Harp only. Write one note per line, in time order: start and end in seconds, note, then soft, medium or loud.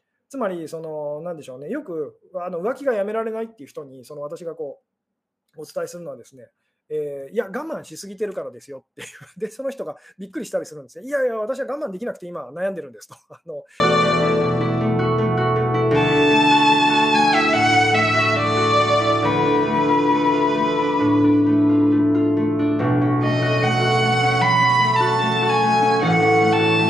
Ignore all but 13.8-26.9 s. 13.80 15.97 E1 medium
13.80 15.98 E2 medium
13.80 14.01 A3 medium
13.80 14.21 E4 medium
13.80 14.98 F#4 medium
14.02 14.80 A3 medium
14.22 14.59 E4 medium
14.40 15.97 B2 medium
14.61 15.73 E4 medium
14.81 15.17 A3 medium
14.99 15.36 F#4 medium
15.18 15.55 A3 medium
15.37 16.50 F#4 medium
15.56 16.29 A3 medium
15.74 16.09 E4 medium
15.91 19.21 D2 medium
16.10 17.33 E4 medium
16.30 16.69 A3 medium
16.51 16.89 F#4 medium
16.71 17.12 A3 medium
16.90 18.13 F#4 medium
17.13 17.91 A3 medium
17.34 17.72 E4 medium
17.53 19.27 A2 medium
17.73 18.99 E4 medium
17.92 18.35 A3 medium
18.14 18.56 F#4 medium
18.37 18.78 A3 medium
18.57 19.27 F#4 medium
18.79 19.65 A3 medium
19.00 19.27 E4 medium
19.22 22.83 D2 medium
19.45 20.77 D4 medium
19.67 20.09 A3 soft
19.89 20.32 F4 soft
20.11 20.54 A3 soft
20.33 21.68 F4 soft
20.55 21.45 A3 soft
20.79 21.23 D4 soft
21.00 22.83 A2 soft
21.24 22.58 D4 soft
21.46 21.91 A3 soft
21.69 22.13 F4 soft
21.92 22.36 A3 soft
22.15 22.84 F4 soft
22.37 23.21 A3 soft
22.59 22.84 D4 soft
22.79 26.03 B1 medium
22.79 26.04 B2 medium
23.01 24.22 C#4 soft
23.23 23.61 A3 soft
23.42 23.80 F#4 soft
23.62 24.01 A3 soft
23.81 24.99 F#4 soft
24.03 24.79 A3 soft
24.23 24.61 C#4 soft
24.41 26.90 F#3 soft
24.62 25.81 C#4 soft
24.80 25.20 A3 soft
25.00 25.41 F#4 soft
25.21 25.62 A3 soft
25.42 26.58 F#4 medium
25.63 26.39 A3 soft
25.82 26.20 C#4 soft
26.02 26.90 A1 medium
26.02 26.90 A2 medium
26.21 26.90 C#4 soft
26.41 26.78 A3 soft
26.59 26.90 F#4 soft
26.79 26.90 A3 medium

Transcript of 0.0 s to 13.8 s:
つまり、その、なんでしょうね、よくあの浮気がやめられないっていう人に、その私がこう、お伝えするのはですね、えー、いや、我慢しすぎてるからですよっていう。で、その人がびっくりしたりするんですね。いやいや、私は我慢できなくて今悩んでるんですと。あの